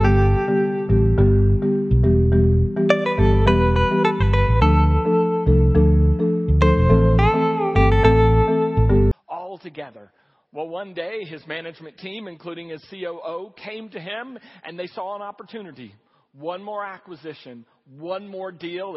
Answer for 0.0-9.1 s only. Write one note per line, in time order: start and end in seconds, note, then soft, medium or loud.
0.00 0.33 G1 loud
0.00 0.44 D3 medium
0.00 0.44 G3 medium
0.04 0.44 B3 medium
0.04 0.45 G4 loud
0.04 0.86 G4 medium
0.48 0.67 D3 medium
0.48 0.67 G3 medium
0.48 0.67 B3 medium
0.48 0.68 G4 medium
0.89 1.12 A1 medium
0.89 1.10 D3 medium
0.89 1.11 G3 medium
0.89 1.11 B3 medium
0.89 1.11 G4 medium
1.18 1.53 G1 loud
1.18 1.59 D3 loud
1.18 1.59 G3 medium
1.18 1.59 B3 medium
1.18 1.59 G4 loud
1.62 1.81 D3 medium
1.62 1.82 G3 medium
1.62 1.82 B3 medium
1.62 1.82 G4 medium
1.91 2.01 B1 loud
2.04 2.62 E1 loud
2.04 2.25 E3 medium
2.04 2.25 G3 medium
2.04 2.25 B3 medium
2.04 2.25 G4 medium
2.32 2.73 E3 medium
2.32 2.73 G3 medium
2.32 2.73 B3 medium
2.32 2.73 G4 medium
2.77 2.96 E3 medium
2.77 2.96 G3 medium
2.77 2.96 B3 medium
2.77 2.96 G4 medium
2.90 3.06 D5 loud
3.06 3.19 B4 loud
3.18 3.47 G1 loud
3.18 3.39 E3 medium
3.18 3.39 G3 medium
3.18 3.39 B3 medium
3.18 3.39 G4 medium
3.18 3.47 A4 medium
3.47 3.82 E1 loud
3.47 3.87 E3 loud
3.47 3.87 G3 medium
3.47 3.87 B3 medium
3.47 3.87 G4 loud
3.47 3.75 B4 medium
3.76 4.04 B4 medium
3.91 4.10 E3 medium
3.91 4.10 G3 medium
3.91 4.10 B3 medium
3.91 4.10 G4 medium
4.05 4.10 A4 medium
4.20 4.42 G1 medium
4.20 4.32 B4 medium
4.33 4.61 B4 medium
4.48 4.58 A1 medium
4.61 4.96 D2 loud
4.61 5.01 F3 medium
4.61 5.02 A3 medium
4.61 5.02 D4 medium
4.61 5.02 A4 medium
4.61 5.43 A4 medium
5.05 5.24 F3 medium
5.05 5.25 A3 medium
5.05 5.25 D4 medium
5.05 5.25 A4 medium
5.47 5.69 C2 loud
5.47 5.68 F3 medium
5.47 5.68 A3 medium
5.47 5.68 D4 medium
5.47 5.68 A4 medium
5.75 6.10 D2 loud
5.75 6.16 F3 loud
5.75 6.16 A3 medium
5.75 6.16 D4 medium
5.75 6.16 A4 loud
6.19 6.39 F3 medium
6.19 6.39 A3 medium
6.19 6.39 D4 medium
6.19 6.39 A4 medium
6.48 6.71 D2 medium
6.61 6.82 F3 medium
6.61 6.82 A3 medium
6.61 6.82 D4 medium
6.61 6.82 A4 medium
6.61 7.18 C5 loud
6.77 6.87 E1 medium
6.89 7.25 A1 loud
6.89 7.30 E3 medium
6.89 7.30 A3 medium
6.89 7.30 C4 medium
6.89 7.30 A4 loud
7.19 7.65 A4 loud
7.34 7.53 E3 medium
7.34 7.53 A3 medium
7.34 7.53 C4 medium
7.34 7.53 A4 medium
7.65 7.75 G4 loud
7.75 7.98 G1 medium
7.75 7.96 E3 medium
7.75 7.96 A3 medium
7.75 7.96 C4 medium
7.75 7.91 G4 medium
7.75 7.96 A4 medium
7.92 8.03 A4 medium
8.04 8.39 A1 loud
8.04 8.44 E3 loud
8.04 8.44 A3 medium
8.04 8.44 C4 medium
8.04 8.45 A4 loud
8.04 9.12 A4 loud
8.48 8.67 E3 medium
8.48 8.67 A3 medium
8.48 8.67 C4 medium
8.48 8.68 A4 medium
8.77 8.87 A1 loud
8.89 9.12 G1 medium
8.89 9.12 D3 loud
8.89 9.12 G3 medium
8.89 9.12 B3 medium
8.89 9.12 G4 loud